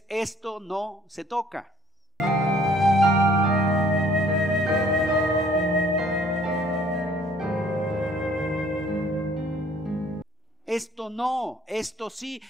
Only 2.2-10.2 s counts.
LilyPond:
<<
  \new Staff \with { instrumentName = "Flute" } { \time 6/8 \key c \dorian \tempo 4. = 44 g''4. ees''4.~ | ees''2~ ees''8 r8 | c''2~ c''16 r8. | }
  \new Staff \with { instrumentName = "Harp" } { \time 6/8 \key c \dorian <ees'' g'' a'' c''' d''' ees''' f''' g'''>4 <f'' bes'' d''' f'''>8 <ees'' a'' c''' ees'''>4. | <g'' c''' ees''' g'''>8 <ees'' a'' c''' ees'''>4 <c'' f'' a'' c'''>8 <a' d'' f'' a''>4 | <g' c'' ees'' g''>2. | }
  \new Staff \with { instrumentName = "Harp" } { \clef bass \time 6/8 \key c \dorian <c, c' d' f' g'>8 g,8 ees8 bes8 d'8 bes8 | <ees,, ees,>8 bes,8 f8 bes8 c'8 bes8 | aes,,8 ees,8 ees8 aes8 c'8 aes8 | }
>>